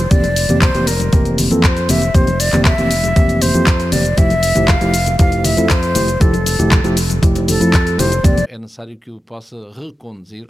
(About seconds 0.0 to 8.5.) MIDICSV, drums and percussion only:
0, 0, Header, 1, 2, 480
1, 0, Start_track
1, 0, Key_signature, -1, "major"
1, 0, Tempo, 508475
1, 104, Time_signature, 4, 2, 24, 8
1, 7989, End_track
2, 0, Start_track
2, 0, Title_t, "Drums"
2, 103, Note_on_c, 9, 42, 85
2, 104, Note_on_c, 9, 36, 114
2, 108, Note_on_c, 9, 82, 39
2, 197, Note_off_c, 9, 42, 0
2, 199, Note_off_c, 9, 36, 0
2, 202, Note_off_c, 9, 82, 0
2, 221, Note_on_c, 9, 63, 90
2, 225, Note_on_c, 9, 42, 37
2, 229, Note_on_c, 9, 82, 19
2, 316, Note_off_c, 9, 63, 0
2, 319, Note_off_c, 9, 42, 0
2, 324, Note_off_c, 9, 82, 0
2, 343, Note_on_c, 9, 46, 104
2, 348, Note_on_c, 9, 82, 71
2, 438, Note_off_c, 9, 46, 0
2, 442, Note_off_c, 9, 82, 0
2, 463, Note_on_c, 9, 42, 37
2, 468, Note_on_c, 9, 82, 29
2, 471, Note_on_c, 9, 64, 84
2, 558, Note_off_c, 9, 42, 0
2, 562, Note_off_c, 9, 82, 0
2, 566, Note_off_c, 9, 64, 0
2, 582, Note_on_c, 9, 39, 105
2, 583, Note_on_c, 9, 63, 70
2, 584, Note_on_c, 9, 36, 107
2, 584, Note_on_c, 9, 42, 83
2, 589, Note_on_c, 9, 82, 39
2, 676, Note_off_c, 9, 39, 0
2, 677, Note_off_c, 9, 63, 0
2, 678, Note_off_c, 9, 36, 0
2, 679, Note_off_c, 9, 42, 0
2, 683, Note_off_c, 9, 82, 0
2, 704, Note_on_c, 9, 42, 38
2, 708, Note_on_c, 9, 82, 20
2, 798, Note_off_c, 9, 42, 0
2, 803, Note_off_c, 9, 82, 0
2, 823, Note_on_c, 9, 46, 103
2, 827, Note_on_c, 9, 82, 68
2, 917, Note_off_c, 9, 46, 0
2, 922, Note_off_c, 9, 82, 0
2, 941, Note_on_c, 9, 63, 87
2, 945, Note_on_c, 9, 42, 38
2, 949, Note_on_c, 9, 82, 29
2, 1035, Note_off_c, 9, 63, 0
2, 1039, Note_off_c, 9, 42, 0
2, 1043, Note_off_c, 9, 82, 0
2, 1063, Note_on_c, 9, 42, 81
2, 1064, Note_on_c, 9, 36, 125
2, 1067, Note_on_c, 9, 82, 41
2, 1157, Note_off_c, 9, 42, 0
2, 1159, Note_off_c, 9, 36, 0
2, 1162, Note_off_c, 9, 82, 0
2, 1184, Note_on_c, 9, 42, 37
2, 1188, Note_on_c, 9, 82, 21
2, 1278, Note_off_c, 9, 42, 0
2, 1282, Note_off_c, 9, 82, 0
2, 1302, Note_on_c, 9, 64, 74
2, 1305, Note_on_c, 9, 46, 103
2, 1309, Note_on_c, 9, 82, 69
2, 1397, Note_off_c, 9, 64, 0
2, 1399, Note_off_c, 9, 46, 0
2, 1403, Note_off_c, 9, 82, 0
2, 1425, Note_on_c, 9, 42, 35
2, 1429, Note_on_c, 9, 63, 68
2, 1429, Note_on_c, 9, 82, 32
2, 1519, Note_off_c, 9, 42, 0
2, 1523, Note_off_c, 9, 63, 0
2, 1524, Note_off_c, 9, 82, 0
2, 1544, Note_on_c, 9, 39, 114
2, 1545, Note_on_c, 9, 36, 105
2, 1546, Note_on_c, 9, 42, 87
2, 1550, Note_on_c, 9, 82, 42
2, 1638, Note_off_c, 9, 39, 0
2, 1640, Note_off_c, 9, 36, 0
2, 1640, Note_off_c, 9, 42, 0
2, 1645, Note_off_c, 9, 82, 0
2, 1667, Note_on_c, 9, 42, 35
2, 1671, Note_on_c, 9, 82, 20
2, 1761, Note_off_c, 9, 42, 0
2, 1766, Note_off_c, 9, 82, 0
2, 1781, Note_on_c, 9, 64, 75
2, 1784, Note_on_c, 9, 46, 110
2, 1788, Note_on_c, 9, 82, 73
2, 1793, Note_on_c, 9, 63, 87
2, 1875, Note_off_c, 9, 64, 0
2, 1878, Note_off_c, 9, 46, 0
2, 1883, Note_off_c, 9, 82, 0
2, 1887, Note_off_c, 9, 63, 0
2, 1905, Note_on_c, 9, 42, 35
2, 1910, Note_on_c, 9, 82, 31
2, 1999, Note_off_c, 9, 42, 0
2, 2004, Note_off_c, 9, 82, 0
2, 2025, Note_on_c, 9, 36, 117
2, 2026, Note_on_c, 9, 42, 83
2, 2031, Note_on_c, 9, 82, 42
2, 2119, Note_off_c, 9, 36, 0
2, 2121, Note_off_c, 9, 42, 0
2, 2125, Note_off_c, 9, 82, 0
2, 2145, Note_on_c, 9, 42, 34
2, 2146, Note_on_c, 9, 63, 86
2, 2149, Note_on_c, 9, 82, 21
2, 2240, Note_off_c, 9, 42, 0
2, 2240, Note_off_c, 9, 63, 0
2, 2244, Note_off_c, 9, 82, 0
2, 2264, Note_on_c, 9, 46, 105
2, 2268, Note_on_c, 9, 82, 70
2, 2358, Note_off_c, 9, 46, 0
2, 2363, Note_off_c, 9, 82, 0
2, 2385, Note_on_c, 9, 39, 34
2, 2387, Note_on_c, 9, 42, 37
2, 2387, Note_on_c, 9, 64, 87
2, 2392, Note_on_c, 9, 82, 31
2, 2479, Note_off_c, 9, 39, 0
2, 2481, Note_off_c, 9, 42, 0
2, 2481, Note_off_c, 9, 64, 0
2, 2486, Note_off_c, 9, 82, 0
2, 2503, Note_on_c, 9, 39, 104
2, 2504, Note_on_c, 9, 63, 66
2, 2506, Note_on_c, 9, 36, 100
2, 2506, Note_on_c, 9, 42, 80
2, 2510, Note_on_c, 9, 82, 40
2, 2598, Note_off_c, 9, 39, 0
2, 2599, Note_off_c, 9, 63, 0
2, 2600, Note_off_c, 9, 36, 0
2, 2600, Note_off_c, 9, 42, 0
2, 2605, Note_off_c, 9, 82, 0
2, 2626, Note_on_c, 9, 42, 36
2, 2630, Note_on_c, 9, 82, 21
2, 2720, Note_off_c, 9, 42, 0
2, 2725, Note_off_c, 9, 82, 0
2, 2744, Note_on_c, 9, 46, 104
2, 2748, Note_on_c, 9, 82, 68
2, 2838, Note_off_c, 9, 46, 0
2, 2842, Note_off_c, 9, 82, 0
2, 2865, Note_on_c, 9, 63, 96
2, 2867, Note_on_c, 9, 42, 36
2, 2871, Note_on_c, 9, 82, 31
2, 2960, Note_off_c, 9, 63, 0
2, 2961, Note_off_c, 9, 42, 0
2, 2965, Note_off_c, 9, 82, 0
2, 2985, Note_on_c, 9, 36, 122
2, 2985, Note_on_c, 9, 42, 78
2, 2989, Note_on_c, 9, 82, 40
2, 3079, Note_off_c, 9, 42, 0
2, 3080, Note_off_c, 9, 36, 0
2, 3084, Note_off_c, 9, 82, 0
2, 3107, Note_on_c, 9, 42, 35
2, 3111, Note_on_c, 9, 82, 20
2, 3201, Note_off_c, 9, 42, 0
2, 3206, Note_off_c, 9, 82, 0
2, 3223, Note_on_c, 9, 64, 70
2, 3224, Note_on_c, 9, 46, 102
2, 3229, Note_on_c, 9, 82, 70
2, 3317, Note_off_c, 9, 64, 0
2, 3319, Note_off_c, 9, 46, 0
2, 3323, Note_off_c, 9, 82, 0
2, 3342, Note_on_c, 9, 42, 36
2, 3345, Note_on_c, 9, 63, 67
2, 3346, Note_on_c, 9, 82, 32
2, 3437, Note_off_c, 9, 42, 0
2, 3440, Note_off_c, 9, 63, 0
2, 3441, Note_off_c, 9, 82, 0
2, 3460, Note_on_c, 9, 39, 110
2, 3463, Note_on_c, 9, 42, 83
2, 3465, Note_on_c, 9, 36, 96
2, 3467, Note_on_c, 9, 82, 39
2, 3555, Note_off_c, 9, 39, 0
2, 3557, Note_off_c, 9, 42, 0
2, 3559, Note_off_c, 9, 36, 0
2, 3562, Note_off_c, 9, 82, 0
2, 3583, Note_on_c, 9, 42, 37
2, 3588, Note_on_c, 9, 82, 21
2, 3678, Note_off_c, 9, 42, 0
2, 3682, Note_off_c, 9, 82, 0
2, 3699, Note_on_c, 9, 63, 83
2, 3701, Note_on_c, 9, 46, 105
2, 3706, Note_on_c, 9, 82, 74
2, 3710, Note_on_c, 9, 64, 81
2, 3793, Note_off_c, 9, 63, 0
2, 3796, Note_off_c, 9, 46, 0
2, 3800, Note_off_c, 9, 82, 0
2, 3804, Note_off_c, 9, 64, 0
2, 3823, Note_on_c, 9, 42, 33
2, 3827, Note_on_c, 9, 82, 29
2, 3917, Note_off_c, 9, 42, 0
2, 3921, Note_off_c, 9, 82, 0
2, 3942, Note_on_c, 9, 42, 84
2, 3944, Note_on_c, 9, 36, 112
2, 3946, Note_on_c, 9, 62, 46
2, 3946, Note_on_c, 9, 82, 45
2, 4036, Note_off_c, 9, 42, 0
2, 4038, Note_off_c, 9, 36, 0
2, 4041, Note_off_c, 9, 62, 0
2, 4041, Note_off_c, 9, 82, 0
2, 4061, Note_on_c, 9, 42, 35
2, 4066, Note_on_c, 9, 82, 21
2, 4069, Note_on_c, 9, 63, 85
2, 4156, Note_off_c, 9, 42, 0
2, 4160, Note_off_c, 9, 82, 0
2, 4163, Note_off_c, 9, 63, 0
2, 4180, Note_on_c, 9, 46, 99
2, 4184, Note_on_c, 9, 82, 74
2, 4274, Note_off_c, 9, 46, 0
2, 4279, Note_off_c, 9, 82, 0
2, 4300, Note_on_c, 9, 42, 37
2, 4302, Note_on_c, 9, 64, 86
2, 4305, Note_on_c, 9, 82, 32
2, 4395, Note_off_c, 9, 42, 0
2, 4396, Note_off_c, 9, 64, 0
2, 4399, Note_off_c, 9, 82, 0
2, 4418, Note_on_c, 9, 39, 99
2, 4421, Note_on_c, 9, 42, 77
2, 4423, Note_on_c, 9, 36, 97
2, 4425, Note_on_c, 9, 82, 41
2, 4428, Note_on_c, 9, 63, 67
2, 4433, Note_on_c, 9, 62, 64
2, 4513, Note_off_c, 9, 39, 0
2, 4515, Note_off_c, 9, 42, 0
2, 4518, Note_off_c, 9, 36, 0
2, 4520, Note_off_c, 9, 82, 0
2, 4523, Note_off_c, 9, 63, 0
2, 4528, Note_off_c, 9, 62, 0
2, 4540, Note_on_c, 9, 42, 36
2, 4545, Note_on_c, 9, 82, 21
2, 4635, Note_off_c, 9, 42, 0
2, 4639, Note_off_c, 9, 82, 0
2, 4660, Note_on_c, 9, 46, 97
2, 4664, Note_on_c, 9, 82, 73
2, 4754, Note_off_c, 9, 46, 0
2, 4759, Note_off_c, 9, 82, 0
2, 4780, Note_on_c, 9, 42, 37
2, 4785, Note_on_c, 9, 82, 31
2, 4787, Note_on_c, 9, 63, 82
2, 4789, Note_on_c, 9, 62, 46
2, 4875, Note_off_c, 9, 42, 0
2, 4879, Note_off_c, 9, 82, 0
2, 4881, Note_off_c, 9, 63, 0
2, 4883, Note_off_c, 9, 62, 0
2, 4900, Note_on_c, 9, 42, 79
2, 4903, Note_on_c, 9, 36, 122
2, 4905, Note_on_c, 9, 82, 42
2, 4995, Note_off_c, 9, 42, 0
2, 4997, Note_off_c, 9, 36, 0
2, 4999, Note_off_c, 9, 82, 0
2, 5022, Note_on_c, 9, 42, 36
2, 5026, Note_on_c, 9, 82, 20
2, 5116, Note_off_c, 9, 42, 0
2, 5121, Note_off_c, 9, 82, 0
2, 5138, Note_on_c, 9, 64, 80
2, 5140, Note_on_c, 9, 46, 99
2, 5145, Note_on_c, 9, 82, 72
2, 5232, Note_off_c, 9, 64, 0
2, 5235, Note_off_c, 9, 46, 0
2, 5239, Note_off_c, 9, 82, 0
2, 5261, Note_on_c, 9, 42, 36
2, 5265, Note_on_c, 9, 82, 33
2, 5267, Note_on_c, 9, 63, 63
2, 5270, Note_on_c, 9, 62, 78
2, 5355, Note_off_c, 9, 42, 0
2, 5360, Note_off_c, 9, 82, 0
2, 5362, Note_off_c, 9, 63, 0
2, 5364, Note_off_c, 9, 62, 0
2, 5377, Note_on_c, 9, 39, 106
2, 5379, Note_on_c, 9, 42, 85
2, 5383, Note_on_c, 9, 36, 95
2, 5384, Note_on_c, 9, 82, 44
2, 5471, Note_off_c, 9, 39, 0
2, 5474, Note_off_c, 9, 42, 0
2, 5477, Note_off_c, 9, 36, 0
2, 5478, Note_off_c, 9, 82, 0
2, 5500, Note_on_c, 9, 42, 37
2, 5504, Note_on_c, 9, 82, 22
2, 5594, Note_off_c, 9, 42, 0
2, 5599, Note_off_c, 9, 82, 0
2, 5617, Note_on_c, 9, 46, 101
2, 5618, Note_on_c, 9, 64, 79
2, 5619, Note_on_c, 9, 62, 43
2, 5622, Note_on_c, 9, 82, 75
2, 5629, Note_on_c, 9, 63, 91
2, 5712, Note_off_c, 9, 46, 0
2, 5712, Note_off_c, 9, 64, 0
2, 5713, Note_off_c, 9, 62, 0
2, 5716, Note_off_c, 9, 82, 0
2, 5724, Note_off_c, 9, 63, 0
2, 5741, Note_on_c, 9, 42, 35
2, 5746, Note_on_c, 9, 82, 31
2, 5836, Note_off_c, 9, 42, 0
2, 5840, Note_off_c, 9, 82, 0
2, 5862, Note_on_c, 9, 42, 88
2, 5863, Note_on_c, 9, 36, 109
2, 5866, Note_on_c, 9, 82, 47
2, 5956, Note_off_c, 9, 42, 0
2, 5957, Note_off_c, 9, 36, 0
2, 5961, Note_off_c, 9, 82, 0
2, 5980, Note_on_c, 9, 63, 85
2, 5984, Note_on_c, 9, 42, 37
2, 5988, Note_on_c, 9, 82, 21
2, 6075, Note_off_c, 9, 63, 0
2, 6078, Note_off_c, 9, 42, 0
2, 6083, Note_off_c, 9, 82, 0
2, 6102, Note_on_c, 9, 46, 96
2, 6102, Note_on_c, 9, 62, 68
2, 6106, Note_on_c, 9, 82, 78
2, 6196, Note_off_c, 9, 46, 0
2, 6196, Note_off_c, 9, 62, 0
2, 6201, Note_off_c, 9, 82, 0
2, 6224, Note_on_c, 9, 64, 86
2, 6225, Note_on_c, 9, 42, 36
2, 6230, Note_on_c, 9, 82, 34
2, 6319, Note_off_c, 9, 64, 0
2, 6320, Note_off_c, 9, 42, 0
2, 6324, Note_off_c, 9, 82, 0
2, 6339, Note_on_c, 9, 39, 101
2, 6341, Note_on_c, 9, 42, 80
2, 6343, Note_on_c, 9, 36, 100
2, 6344, Note_on_c, 9, 63, 64
2, 6346, Note_on_c, 9, 82, 43
2, 6433, Note_off_c, 9, 39, 0
2, 6436, Note_off_c, 9, 42, 0
2, 6437, Note_off_c, 9, 36, 0
2, 6438, Note_off_c, 9, 63, 0
2, 6440, Note_off_c, 9, 82, 0
2, 6460, Note_on_c, 9, 62, 46
2, 6463, Note_on_c, 9, 42, 38
2, 6467, Note_on_c, 9, 82, 23
2, 6554, Note_off_c, 9, 62, 0
2, 6557, Note_off_c, 9, 42, 0
2, 6562, Note_off_c, 9, 82, 0
2, 6578, Note_on_c, 9, 46, 100
2, 6583, Note_on_c, 9, 82, 76
2, 6673, Note_off_c, 9, 46, 0
2, 6677, Note_off_c, 9, 82, 0
2, 6696, Note_on_c, 9, 63, 88
2, 6701, Note_on_c, 9, 42, 36
2, 6705, Note_on_c, 9, 82, 33
2, 6791, Note_off_c, 9, 63, 0
2, 6795, Note_off_c, 9, 42, 0
2, 6799, Note_off_c, 9, 82, 0
2, 6822, Note_on_c, 9, 36, 111
2, 6823, Note_on_c, 9, 42, 82
2, 6827, Note_on_c, 9, 82, 43
2, 6916, Note_off_c, 9, 36, 0
2, 6917, Note_off_c, 9, 42, 0
2, 6922, Note_off_c, 9, 82, 0
2, 6942, Note_on_c, 9, 42, 38
2, 6947, Note_on_c, 9, 82, 22
2, 6948, Note_on_c, 9, 62, 69
2, 7037, Note_off_c, 9, 42, 0
2, 7041, Note_off_c, 9, 82, 0
2, 7042, Note_off_c, 9, 62, 0
2, 7061, Note_on_c, 9, 64, 74
2, 7064, Note_on_c, 9, 46, 92
2, 7068, Note_on_c, 9, 82, 75
2, 7156, Note_off_c, 9, 64, 0
2, 7158, Note_off_c, 9, 46, 0
2, 7163, Note_off_c, 9, 82, 0
2, 7184, Note_on_c, 9, 42, 38
2, 7184, Note_on_c, 9, 63, 61
2, 7189, Note_on_c, 9, 82, 33
2, 7279, Note_off_c, 9, 42, 0
2, 7279, Note_off_c, 9, 63, 0
2, 7283, Note_off_c, 9, 82, 0
2, 7297, Note_on_c, 9, 62, 46
2, 7301, Note_on_c, 9, 36, 96
2, 7302, Note_on_c, 9, 39, 104
2, 7304, Note_on_c, 9, 42, 88
2, 7309, Note_on_c, 9, 82, 44
2, 7391, Note_off_c, 9, 62, 0
2, 7396, Note_off_c, 9, 36, 0
2, 7396, Note_off_c, 9, 39, 0
2, 7399, Note_off_c, 9, 42, 0
2, 7403, Note_off_c, 9, 82, 0
2, 7426, Note_on_c, 9, 42, 37
2, 7431, Note_on_c, 9, 82, 22
2, 7521, Note_off_c, 9, 42, 0
2, 7525, Note_off_c, 9, 82, 0
2, 7544, Note_on_c, 9, 46, 95
2, 7544, Note_on_c, 9, 63, 87
2, 7547, Note_on_c, 9, 64, 80
2, 7549, Note_on_c, 9, 82, 79
2, 7638, Note_off_c, 9, 63, 0
2, 7639, Note_off_c, 9, 46, 0
2, 7641, Note_off_c, 9, 64, 0
2, 7643, Note_off_c, 9, 82, 0
2, 7665, Note_on_c, 9, 42, 38
2, 7669, Note_on_c, 9, 82, 33
2, 7759, Note_off_c, 9, 42, 0
2, 7764, Note_off_c, 9, 82, 0
2, 7782, Note_on_c, 9, 36, 110
2, 7783, Note_on_c, 9, 42, 93
2, 7785, Note_on_c, 9, 62, 69
2, 7788, Note_on_c, 9, 82, 47
2, 7876, Note_off_c, 9, 36, 0
2, 7878, Note_off_c, 9, 42, 0
2, 7880, Note_off_c, 9, 62, 0
2, 7882, Note_off_c, 9, 82, 0
2, 7906, Note_on_c, 9, 42, 39
2, 7908, Note_on_c, 9, 63, 90
2, 7910, Note_on_c, 9, 82, 22
2, 7989, Note_off_c, 9, 42, 0
2, 7989, Note_off_c, 9, 63, 0
2, 7989, Note_off_c, 9, 82, 0
2, 7989, End_track
0, 0, End_of_file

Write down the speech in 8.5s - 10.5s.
é necessário que o possa reconduzir